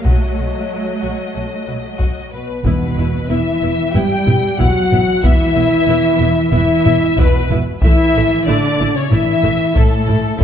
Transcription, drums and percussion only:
0.05 taiko
2.00 taiko
2.65 taiko
3.95 taiko low-mid
4.28 taiko low-mid
4.61 taiko
4.92 taiko low-mid
5.24 taiko
6.53 taiko low-mid
6.86 taiko low-mid
7.18 taiko
7.50 taiko low-mid
7.82 taiko
9.11 taiko low-mid
9.43 taiko low-mid
9.76 taiko
10.09 taiko low-mid

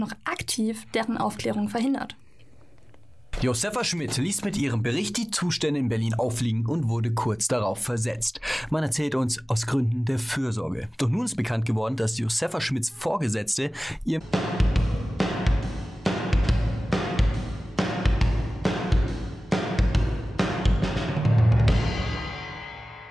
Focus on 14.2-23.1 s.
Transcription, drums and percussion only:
14.32 snare, open hi-hat
14.60 kick
14.76 kick, open hi-hat
15.19 snare, open hi-hat
15.47 kick
15.63 open hi-hat
16.05 snare, open hi-hat
16.33 kick
16.43 snare
16.48 kick, open hi-hat
16.92 snare, open hi-hat
17.19 kick
17.34 open hi-hat
17.78 snare, open hi-hat
18.06 kick
18.21 kick, open hi-hat
18.64 snare, open hi-hat
18.92 kick
19.08 open hi-hat
19.51 snare, open hi-hat
19.79 kick
19.95 kick, open hi-hat
20.38 snare, open hi-hat
20.65 kick
20.82 snare
20.96 snare
21.09 high tom
21.17 high tom
21.25 mid tom
21.38 mid tom
21.52 floor tom
21.60 floor tom
21.68 kick, snare, crash

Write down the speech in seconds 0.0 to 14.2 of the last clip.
noch aktiv deren Aufklärung verhindert. Josefa Schmidt ließ mit ihrem Bericht die Zustände in Berlin auffliegen und wurde kurz darauf versetzt. Man erzählt uns aus Gründen der Fürsorge. Doch nun ist bekannt geworden, dass Josefa Schmidts Vorgesetzte ihr